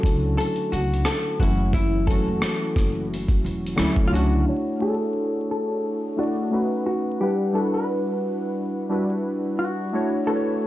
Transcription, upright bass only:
0.04 0.34 C#2 medium
0.73 1.02 C#2 medium
1.40 2.17 F#1 medium
2.28 2.41 F#1 medium
2.76 3.37 F#1 medium
3.45 3.75 E1 medium
3.79 4.09 D2 medium
4.13 4.43 C#2 medium

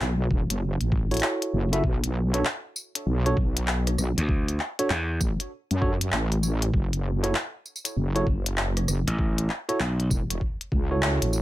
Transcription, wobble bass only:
0.00 0.29 B1 medium
0.31 0.47 E1 medium
0.50 0.78 F#1 loud
0.81 1.21 A1 medium
1.53 1.82 F#1 loud
1.84 2.43 B1 medium
3.06 3.35 B1 medium
3.37 3.96 B1 loud
3.98 4.15 B1 loud
5.21 5.37 A1 medium
5.71 6.11 F#2 medium
6.13 6.72 A1 loud
6.74 7.33 F#1 medium
7.96 8.25 F#1 medium
8.27 8.86 F#1 loud
8.88 9.05 F#1 loud
10.11 10.27 E1 medium
10.30 10.39 E1 loud
10.72 11.19 C#2 loud
11.22 11.41 A1 medium

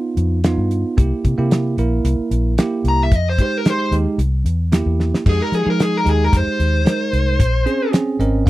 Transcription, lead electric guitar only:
2.88 3.00 A#5 medium
3.03 3.15 E5 medium
3.15 3.27 D#5 medium
3.29 3.40 C5 medium
3.42 3.58 C5 medium
3.58 3.70 A#4 medium
3.70 3.93 C5 medium
5.29 5.42 G#4 medium
5.42 5.55 A#4 medium
5.55 5.67 G#4 medium
5.70 5.80 A#4 medium
5.83 5.97 G#4 medium
5.97 6.08 A#4 medium
6.10 6.24 G#4 medium
6.24 6.34 A#4 medium
6.37 7.91 C5 medium

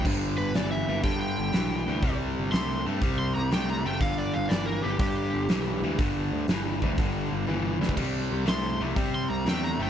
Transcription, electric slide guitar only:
0.38 0.54 B4 loud
0.56 0.71 D5 medium
0.71 1.03 E5 medium
1.04 1.19 G5 loud
1.21 2.17 G5 loud
2.52 2.84 C6 loud
3.19 3.35 C6 medium
3.35 3.51 A#5 loud
3.53 3.68 G5 medium
3.70 3.85 A#5 medium
3.86 4.01 G5 medium
4.02 4.17 F5 medium
4.18 4.34 D5 loud
4.34 4.50 F5 loud
4.49 4.66 D5 medium
4.66 4.82 A#4 medium
4.82 4.99 G4 medium
5.00 5.96 G4 medium
8.49 8.80 C6 loud
9.15 9.30 C6 medium
9.30 9.46 A#5 medium
9.49 9.64 G5 medium
9.64 9.80 A#5 loud
9.83 9.90 G5 loud

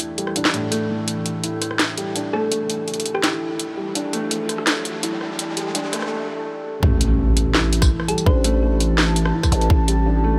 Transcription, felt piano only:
0.00 0.18 G3 medium
0.00 0.72 A3 loud
0.00 0.36 D4 medium
0.00 0.16 E4 medium
0.18 0.35 G3 medium
0.36 0.52 D4 medium
0.54 0.71 A2 medium
0.72 0.88 A3 loud
0.90 1.07 E3 medium
1.44 1.96 E4 medium
1.98 2.15 G3 medium
2.15 2.32 D4 medium
2.34 2.50 A3 loud
2.51 3.22 A3 medium
3.23 3.75 E4 medium
3.77 3.94 G3 medium
3.95 4.11 D4 medium
4.13 4.29 A3 loud
4.31 5.01 A3 medium
5.03 5.55 E4 medium
5.57 5.74 G3 medium
5.75 5.91 D4 medium
5.93 6.09 A3 loud
6.11 6.81 A3 medium
6.83 7.53 A3 medium
7.55 8.07 E4 medium
8.08 8.25 G3 medium
8.26 8.43 D4 medium
8.44 8.61 A3 loud
8.62 9.32 A3 medium
9.34 9.86 E4 medium
9.88 10.05 G3 medium
10.06 10.22 D4 medium
10.24 10.38 A3 medium

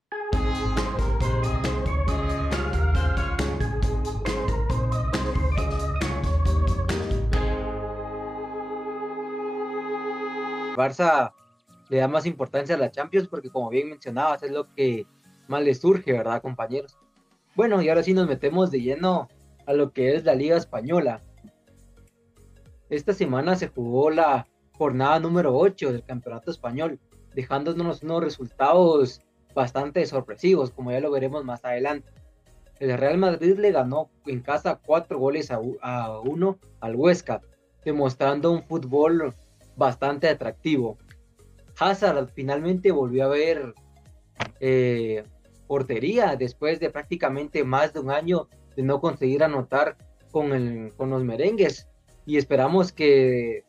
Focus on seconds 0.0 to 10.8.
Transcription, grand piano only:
0.33 0.58 G#3 medium
0.33 0.58 C4 medium
0.33 0.58 D#4 medium
0.33 0.59 G#4 medium
0.77 1.02 G#3 medium
0.77 1.02 C4 medium
0.77 1.02 D#4 medium
0.77 1.03 G#4 medium
1.20 1.45 G#3 medium
1.20 1.46 C4 medium
1.20 1.46 D#4 medium
1.20 1.46 G4 medium
1.63 1.89 G#3 medium
1.63 1.89 C4 medium
1.63 1.89 D#4 medium
1.63 1.90 G#4 medium
2.06 2.32 G#3 medium
2.06 2.33 C#4 medium
2.06 2.33 F4 medium
2.06 2.33 G#4 medium
2.50 2.76 G#3 medium
2.50 2.76 C#4 medium
2.50 2.76 F4 medium
2.50 2.76 G4 medium
2.93 3.19 G#3 medium
2.93 3.20 C#4 medium
2.93 3.20 F4 medium
2.93 3.20 G#4 medium
3.38 3.64 G#3 medium
3.38 3.64 C#4 medium
3.38 3.64 F4 medium
3.38 3.65 G#4 medium
3.82 4.08 G#3 medium
3.82 4.08 C4 medium
3.82 4.08 D#4 medium
3.82 4.08 G#4 medium
4.25 4.51 G#3 medium
4.25 4.52 C4 medium
4.25 4.52 D#4 medium
4.25 4.52 G#4 medium
4.69 4.95 G#3 medium
4.69 4.95 C4 medium
4.69 4.96 D#4 medium
4.69 4.96 G#4 medium
5.13 5.39 G#3 medium
5.13 5.39 C4 medium
5.13 5.39 D#4 medium
5.13 5.40 G#4 medium
5.57 5.83 G#3 medium
5.57 5.83 C#4 medium
5.57 5.83 F4 medium
5.57 5.84 G#4 medium
6.01 6.26 G#3 medium
6.01 6.26 C#4 medium
6.01 6.27 F4 medium
6.01 6.27 G#4 medium
6.45 6.70 G3 medium
6.45 6.71 A#3 medium
6.45 6.71 D#4 medium
6.45 6.71 G4 medium
6.89 7.14 G3 medium
6.89 7.14 A#3 medium
6.89 7.14 D#4 medium
6.89 7.14 G4 medium
7.31 10.75 G#3 medium
7.31 10.75 C4 medium
7.31 10.75 D#4 medium
7.36 10.75 G#4 medium

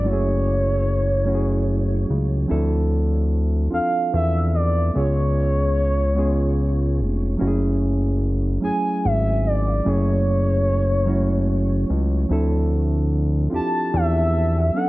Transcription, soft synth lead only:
0.06 2.09 C#5 medium
3.73 4.11 F5 loud
4.15 4.52 E5 medium
4.55 4.92 D5 medium
4.96 6.95 C#5 medium
8.63 9.07 G#5 loud
9.05 9.48 E5 medium
9.47 9.89 D5 medium
9.88 11.90 C#5 medium
13.55 13.97 A5 loud
13.95 14.75 E5 medium
14.76 14.89 F#5 medium

